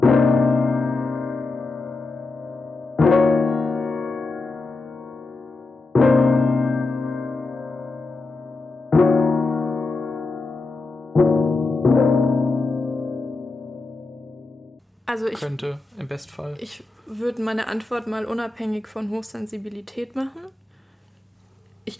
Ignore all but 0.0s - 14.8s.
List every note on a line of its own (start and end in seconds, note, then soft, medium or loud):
0.03 2.96 C3 medium
0.03 2.97 A#3 medium
0.03 2.98 D4 medium
0.07 2.98 D#4 medium
0.07 2.99 C5 medium
2.99 5.92 D#3 medium
2.99 5.93 A#3 medium
2.99 5.94 F4 medium
3.03 5.94 F#4 medium
3.03 3.11 C5 medium
3.11 5.98 C#5 medium
5.95 8.88 C3 medium
5.95 8.89 A#3 medium
5.95 8.90 D4 medium
5.99 8.91 D#4 medium
5.99 8.91 C5 medium
8.92 11.11 D#3 medium
8.92 11.12 A#3 medium
8.92 11.13 F4 medium
8.97 11.13 F#4 medium
8.97 11.14 C#5 medium
11.15 11.90 D#3 medium
11.15 11.86 A#3 soft
11.15 11.90 F4 soft
11.15 11.91 F#4 soft
11.15 11.91 C#5 medium
11.85 14.79 C3 medium
11.85 14.79 A#3 medium
11.91 14.79 D4 medium
11.91 14.79 D#4 medium
11.97 14.79 C5 medium